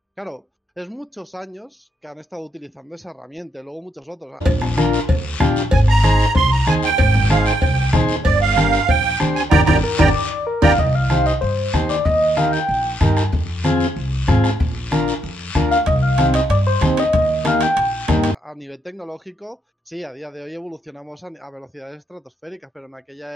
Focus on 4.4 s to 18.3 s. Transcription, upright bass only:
X:1
M:4/4
L:1/8
Q:1/4=189
K:Cm
V:1 name="Upright bass" clef=bass
B,,,4 D,,2 B,,,2 | A,,,4 C,,2 E,,2 | A,,,4 C,,2 E,,2 | G,,,4 B,,,2 D,,2 |
G,,, G,,, z G,,, z3 G,,, | C,,4 G,,2 E,,2 | E,,4 B,,,2 G,,2 | F,,4 C,,2 A,,2 |
B,,,4 F,,2 D,,2 | C,,4 G,,2 E,,2 | E,,4 B,,,2 G,,2 |]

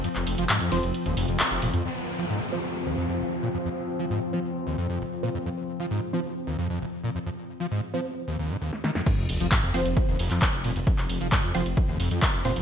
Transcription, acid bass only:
X:1
M:4/4
L:1/16
Q:1/4=133
K:Fm
V:1 name="Acid bass" clef=bass
F,, z2 F, A,, z F, z2 E,, F,, F,, F,,, z B,, F,, | F,, z2 F, A,, z F, z2 E,, F,, F,, F,,, z B,, F,, | F,, z2 F, A,, z F, z2 E,, F,, F,, F,,, z B,, F,, | F,, z2 F, A,, z F, z2 E,, F,, F,, F,,, z B,, F,, |
F,, z2 F, A,, z F, z2 E,, E,, A,, E,, z E, F,, | F,, z2 F, A,, z F, z2 E,, F,, F,, F,,, z B,, F,, | F,, z2 F, A,, z F, z2 E,, F,, F,, F,,, z B,, F,, |]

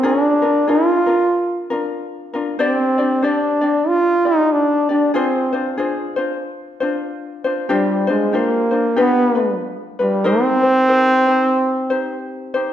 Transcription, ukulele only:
X:1
M:4/4
L:1/8
Q:"Swing" 1/4=94
K:Gphr
V:1 name="Ukulele"
[DFAB] [DFB] [DFAB] [DFB]2 [DFB]2 [DFB] | [DGcd] [DGd] [DGcd] [DGd]2 [Gd]2 [DGd] | [DFAc] [DFc] [DFAc] [DFc]2 [DFc]2 [DFc] | [DFGc] [DFc] [DFGc] [DFc] [DFG=B] [DFB]2 [DFB] |
[EGBc] [EGc] [EGBc] [EGc]2 [EGc]2 [EGc] |]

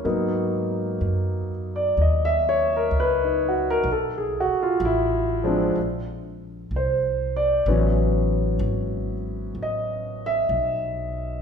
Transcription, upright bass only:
X:1
M:4/4
L:1/8
Q:"Swing" 1/4=63
K:G#m
V:1 name="Upright bass" clef=bass
G,,2 F,,2 D,,2 C,,2 | B,,, z =A,,,2 ^A,,,2 ^B,,,2 | =A,,,2 G,,,2 A,,,2 B,,,2 |]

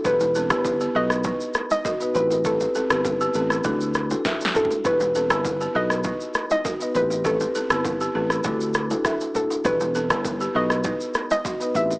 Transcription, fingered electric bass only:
X:1
M:4/4
L:1/16
Q:1/4=100
K:Bphr
V:1 name="Fingered electric bass" clef=bass
E,,,3 G,,,3 B,,,3 z4 z A,,,2- | A,,,2 z G,,,3 A,,,2 D,,4 z4 | E,,,3 G,,,3 B,,,3 z4 z A,,,2- | A,,,2 z G,,,3 A,,,2 D,,4 z4 |
E,,,3 G,,,3 B,,,3 z4 z A,,,2 |]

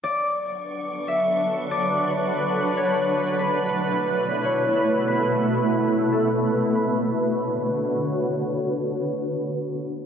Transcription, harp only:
X:1
M:4/4
L:1/8
Q:1/4=143
K:Bm
V:1 name="Harp"
d4- d e3 | d4- d c3 | B4- B c3 | B4- B A z2 |
B6 z2 | z8 |]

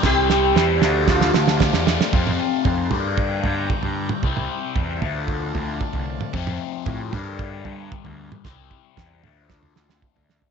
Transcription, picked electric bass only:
X:1
M:4/4
L:1/16
Q:1/4=114
K:Gdor
V:1 name="Picked electric bass" clef=bass
C,,4 E,,2 D,,4 D,,3 E,,2 z | F,,2 z2 F,,2 G,,4 G,,2 z G,,2 z | C,,2 z2 E,,2 D,,4 D,,2 z C,,2 z | F,,2 z2 A,,2 G,,4 G,,2 z D,,2 z |
C,,2 z2 E,,2 D,,4 D,,2 z D,,2 z |]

